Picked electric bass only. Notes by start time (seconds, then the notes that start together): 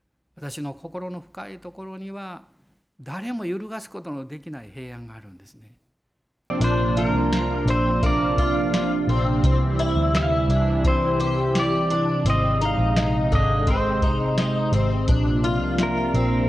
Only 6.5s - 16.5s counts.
6.61 A#1
7.13 C2
7.66 A#1
9.07 A#1
9.44 C2
9.96 D2
10.48 C2
12.25 G#1
12.78 A#1
13.31 G#1
14.72 G#1
15.08 A#1
15.61 C2
16.14 A#1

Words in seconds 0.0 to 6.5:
私の心の深いところには誰も揺るがすことのできない平安があるんですね。